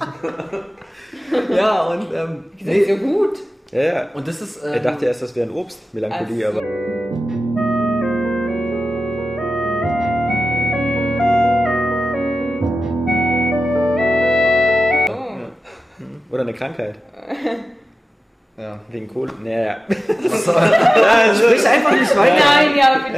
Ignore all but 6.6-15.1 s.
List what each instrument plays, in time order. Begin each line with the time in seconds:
Already playing: grand piano B1 D3 G3 D4 F#4 G4 A4
6.64 grand piano F#4, clarinet B4
6.87 grand piano G3
7.10 grand piano D#1 D#2
7.33 grand piano A#2
7.56 grand piano F#3, clarinet D#5
7.79 grand piano G#3
8.01 grand piano F4, clarinet C5
8.25 grand piano A#4
8.48 grand piano F#4, clarinet C#5
8.72 grand piano G#4
8.95 grand piano F#4
9.18 grand piano A#4
9.38 grand piano F4, clarinet D#5
9.62 grand piano G#3
9.82 grand piano D#1 D#2, clarinet F5
10.06 grand piano A#2
10.28 grand piano F#3, clarinet F#5
10.51 grand piano B3
10.73 grand piano C#4, clarinet C#5
10.96 grand piano A#4
11.20 grand piano F#4, clarinet F5
11.44 grand piano B4
11.66 grand piano F#4, clarinet D#5
11.91 grand piano A#4
12.14 grand piano C#4, clarinet C#5
12.39 grand piano B3
12.61 grand piano E1 E2
12.85 grand piano B2
13.07 grand piano F#3, clarinet F#5
13.30 grand piano B3
13.52 grand piano D4, clarinet D5
13.75 grand piano A4
13.98 grand piano F#4, clarinet E5
14.21 grand piano B4
14.44 grand piano F#4
14.68 grand piano A4
14.91 grand piano D4, clarinet F#5